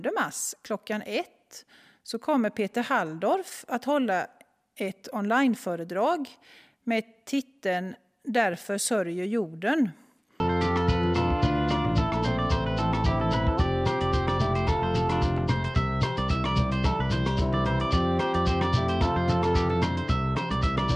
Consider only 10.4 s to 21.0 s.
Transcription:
Already playing: F2 F3 C4 F4 A4
10.49 C5
10.61 F4 G4, closed hi-hat, high conga, shekere
10.76 A4, cross-stick, low agogo
10.88 F3 B4, kick, shekere
11.03 high conga
11.14 E3 D4 F4 A4, cross-stick, closed hi-hat, low conga, low agogo, shekere
11.30 kick
11.42 D2 D3 D4 B4, kick, shekere
11.68 D4 D5, cross-stick, closed hi-hat, high conga, low agogo, shekere
11.84 A1, muted clean electric guitar stroke, high conga, low conga
11.96 A3 E4 A4, kick, shekere
12.00 A3
12.12 A#1 A4, cross-stick, low agogo
12.23 C4 D4 C5, closed hi-hat, low conga, shekere
12.27 A3
12.39 D5
12.50 A1 A2 C4 C5, kick, cross-stick, low agogo, shekere
12.66 B4
12.77 E4 A4, closed hi-hat, high conga, shekere
12.93 A4, cross-stick, low agogo
13.04 D3 E4 G4, kick, shekere
13.09 C4
13.20 A4, high conga
13.31 E3 B4, closed hi-hat, low conga, low agogo, shekere
13.47 A4, kick
13.58 F1 F3 C4 G4 D5, kick, closed hi-hat, shekere
13.86 C5, muted nylon-string guitar stroke, cross-stick, closed hi-hat, high conga, low agogo, shekere
14.00 F1 D5, closed hi-hat, shekere
14.13 C4 C5, kick, closed hi-hat, shekere
14.27 D5, cross-stick, high conga, low agogo
14.40 A3 E4 G4, closed hi-hat, low conga, shekere
14.55 C5, closed hi-hat, shekere
14.67 C3 F4 A4, kick, cross-stick, closed hi-hat, high conga, low agogo, shekere
14.82 F1 C5
14.94 G4 A4, closed hi-hat, high conga, shekere
15.09 D4 F4, cross-stick, closed hi-hat, low agogo, shekere
15.21 C4, kick, closed hi-hat, shekere
15.36 muted clean electric guitar stroke, high conga
15.48 C4 C5, cross-stick, closed hi-hat, low conga, low agogo, shekere
15.64 C5, closed hi-hat
15.75 C2 C3 E5, kick, closed hi-hat, shekere
16.01 G4 C5, cross-stick, closed hi-hat, high conga, low agogo, shekere
16.17 C2 D5, closed hi-hat, shekere
16.29 E4 E5, kick, closed hi-hat, shekere
16.44 D5, cross-stick, high conga, low agogo
16.56 G3, kick, closed hi-hat, low conga, shekere
16.71 C5, closed hi-hat, shekere
16.84 C3 A4, kick, cross-stick, closed hi-hat, high conga, low agogo, shekere
16.99 C2 B4
17.10 E4 C5, closed hi-hat, high conga, shekere
17.25 G4, cross-stick, closed hi-hat, low agogo, shekere
17.37 D3 C4 E4, kick, closed hi-hat, shekere
17.53 D5, high conga
17.65 E3 C5, closed hi-hat, low conga, low agogo
17.80 D5, closed hi-hat
17.91 F2 F3 C4 G4 D5, kick, closed hi-hat, shekere
18.19 C4 C5, cross-stick, closed hi-hat, high conga, low agogo
18.34 F2 D5, closed hi-hat, shekere
18.46 C4 C5, kick, closed hi-hat, shekere
18.61 D5, cross-stick, high conga, low agogo
18.73 A3 E4 G4, closed hi-hat, low conga, shekere
18.88 C5, closed hi-hat, shekere
19.00 C3 C4 F4 A4, kick, cross-stick, closed hi-hat, high conga, low agogo, shekere
19.16 F2 C5
19.28 C4 A4, closed hi-hat, high conga, shekere
19.42 F4 A4, cross-stick, closed hi-hat, low agogo, shekere
19.55 E3 G4, kick, closed hi-hat, shekere
19.70 A4, high conga
19.82 D3 C5, cross-stick, closed hi-hat, low conga, low agogo, shekere
19.97 C5, closed hi-hat
20.08 C2 C3 E5, kick, closed hi-hat, shekere
20.36 G4 C5, cross-stick, closed hi-hat, high conga, low agogo
20.50 C2 D5, closed hi-hat, low conga, shekere
20.62 E4 E5, kick, closed hi-hat, shekere
20.77 D5, cross-stick, high conga, low agogo
20.89 G3, kick, closed hi-hat, low conga, shekere

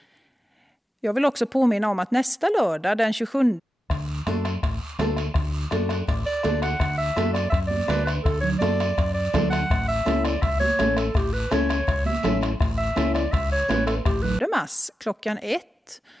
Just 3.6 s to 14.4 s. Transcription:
3.90 D2, bombo low, bombo rim, high timbale, long guiro
4.27 F#2 D4 F#4 A4, bombo rim, high conga, high timbale, short guiro
4.45 bombo rim, high timbale, short guiro
4.63 A1, bombo low, bombo rim, high timbale, long guiro
4.99 D2 D4 F#4 A4, bombo rim, high conga, high timbale, low timbale, short guiro
5.16 bombo rim, high timbale, short guiro
5.34 D2, bombo low, bombo rim, high timbale, long guiro
5.71 F#2 D4 F#4 A4, bombo rim, high conga, high timbale, short guiro
5.89 F#5, bombo rim, high timbale, short guiro
6.07 A1 D5, bombo low, bombo rim, high timbale, long guiro
6.26 D5
6.43 D2 D4 F#4 A4, bombo rim, high conga, high timbale, short guiro
6.62 F#5, bombo rim, high timbale, short guiro
6.80 D2, bombo low, bombo rim, high timbale, long guiro
6.98 E5
7.16 F#2 D4 F#4 A4, bombo rim, high conga, high timbale, short guiro
7.33 D5, bombo rim, high timbale, short guiro
7.50 F#2 E5, bombo low, bombo rim, long guiro
7.54 high timbale
7.67 D5, high conga
7.88 D2 D4 F#4 B4, bombo rim, high conga, high timbale, low timbale, short guiro
8.05 B4, bombo rim, high timbale, short guiro
8.23 D2 A4, bombo low, bombo rim, high timbale, long guiro
8.41 C#5, low conga
8.59 F#2 D4 F#4 A4 D5, bombo rim, high conga, high timbale, short guiro
8.80 bombo rim, high timbale, short guiro
8.97 F#2, bombo low, bombo rim, high timbale, long guiro
9.14 D5
9.34 D2 D4 F#4 A4, bombo low, bombo rim, high conga, low conga, high timbale, low timbale, short guiro
9.50 F#5, bombo rim, high timbale, short guiro
9.70 A1, bombo low, bombo rim, high timbale, long guiro
9.88 E5
10.05 C#2 C#4 E4 A4, bombo rim, high conga, high timbale, short guiro
10.25 D5, bombo rim, high timbale, short guiro
10.42 C#2 E5, bombo low, bombo rim, high timbale, long guiro
10.60 C#5, high conga
10.79 A1 C#4 E4 A4, bombo rim, high conga, high timbale, short guiro
10.97 A4, bombo rim, high timbale, short guiro
11.14 A1 G4, bombo low, bombo rim, high timbale, long guiro
11.33 B4
11.51 C#2 C#4 E4 A4 C#5, bombo rim, high conga, high timbale, short guiro
11.69 bombo rim, high timbale, short guiro
11.87 C#2, bombo low, bombo rim, high timbale, long guiro
12.06 E5, high conga
12.23 A1 C#4 E4 A4, bombo rim, high conga, low conga, high timbale, short guiro
12.41 bombo rim, high timbale, short guiro
12.60 A1, bombo low, bombo rim, high timbale, long guiro
12.77 E5
12.96 C#2 C#4 E4 A4, bombo rim, high conga, high timbale, short guiro
13.15 D5, bombo rim, high timbale, short guiro
13.32 C#2 E5, bombo low, bombo rim, high timbale, long guiro
13.52 C#5
13.68 A1 C#4 E4 B4, bombo rim, high conga, high timbale, low timbale, short guiro
13.86 A4, bombo rim, high timbale, short guiro
14.05 A1 G4, bombo low, bombo rim, high timbale, long guiro
14.22 B4, low conga

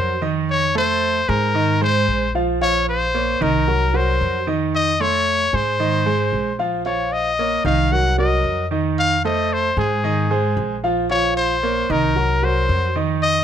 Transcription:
Already playing: F2 F#3 F#4 A#4 C5
0.21 D#3 D#4 D#5
0.50 C#5
0.75 A3 A4 C5
1.28 G#2 G#3 G#4 A#4 C5
1.54 D#3 D#4 D#5
1.81 G#3 G#4 C5
2.08 A#1
2.35 F3 F4 F5
2.61 F3 F4 C#5 F5
2.89 C5
3.14 A#3 A#4 C#5
3.41 C2 D#3 D#4 A#4 D#5
3.68 F#3 F#4 A#4
3.94 F#3 F#4 A#4 C5
4.21 F2
4.47 D#3 D#4 D#5
4.75 D#5
5.00 A3 A4 C#5 C6
5.53 G#2 G#3 G#4 C5
5.80 D#3 D#4 D#5
6.06 G#3 G#4 C5
6.32 A#1
6.59 F3 F4 F5
6.85 F3 F4 C#5 F5
7.12 D#5
7.39 A#3 A#4 C#5
7.65 C2 D#3 D#4 D#5 F5
7.92 F#3 F#4 A#4 F#5
8.18 F#3 F#4 A#4 D#5
8.44 F2
8.71 D#3 D#4 D#5
8.99 F5
9.25 A3 A4 C5 D#5
9.53 C5
9.77 G#2 G#3 G#4 C5
10.04 D#3 D#4 D#5
10.30 G#3 G#4 C5
10.57 A#1
10.84 F3 F4 F5
11.10 F3 F4 C#5 F5
11.37 C5
11.63 A#3 A#4 C#5
11.89 C2 D#3 D#4 A#4 D#5
12.16 F#3 F#4 A#4
12.43 F#3 F#4 A#4 C5
12.69 F2
12.95 D#3 D#4 D#5
13.23 D#5

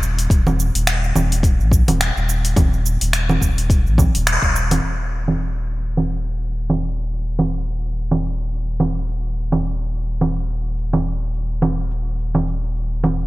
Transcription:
Already playing: D#1
0.03 shaker
0.19 open hi-hat, shaker
0.30 D#1, kick, open hi-hat, shaker
0.47 low conga, shaker
0.60 shaker
0.75 D#1, open hi-hat, shaker
0.87 finger snap, open hi-hat, shaker
1.04 shaker
1.15 D#1, low conga, shaker
1.32 open hi-hat, shaker
1.43 kick, open hi-hat, shaker
1.59 A#1, shaker
1.72 kick, shaker
1.88 D#1, open hi-hat, low conga, shaker
2.01 finger snap, open hi-hat, shaker
2.16 D#1, shaker
2.29 shaker
2.45 open hi-hat, shaker
2.56 D#1, kick, open hi-hat, low conga, shaker
2.73 shaker
2.86 shaker
3.01 D#1, open hi-hat, shaker
3.13 finger snap, open hi-hat, shaker
3.29 low conga, shaker
3.41 D#1, kick, shaker
3.58 open hi-hat, shaker
3.70 kick, open hi-hat, shaker
3.86 A#1, shaker
3.98 kick, low conga, shaker
4.14 D#1, open hi-hat, shaker
4.27 finger snap, open hi-hat, shaker
4.42 D#1, kick, shaker
4.56 shaker
4.71 open hi-hat, low conga, shaker
4.83 D#1, shaker
5.01 shaker
5.12 shaker
5.28 low conga, shaker
5.57 shaker
5.69 shaker
5.85 shaker
5.97 low conga, shaker
6.14 shaker
6.26 shaker
6.42 shaker
6.54 shaker
6.70 low conga, shaker
6.82 shaker
6.98 shaker
7.11 shaker
7.27 shaker
7.39 low conga, shaker
7.55 shaker
7.67 shaker
7.83 shaker
7.96 shaker
8.11 low conga, shaker
8.24 shaker
8.40 shaker
8.53 shaker
8.69 shaker
8.80 low conga, shaker
8.97 shaker
9.08 shaker
9.24 shaker
9.37 shaker
9.52 low conga, shaker
9.65 shaker
9.81 shaker
9.93 shaker
10.10 shaker
10.21 low conga, shaker
10.38 shaker
10.50 shaker
10.66 shaker
10.78 shaker
10.93 low conga, shaker
11.06 shaker
11.22 shaker
11.34 shaker
11.50 shaker
11.62 low conga, shaker
11.79 shaker
11.91 shaker
12.07 shaker
12.19 shaker
12.35 low conga, shaker
12.48 shaker
12.64 shaker
12.76 shaker
12.92 shaker
13.04 low conga, shaker
13.20 shaker

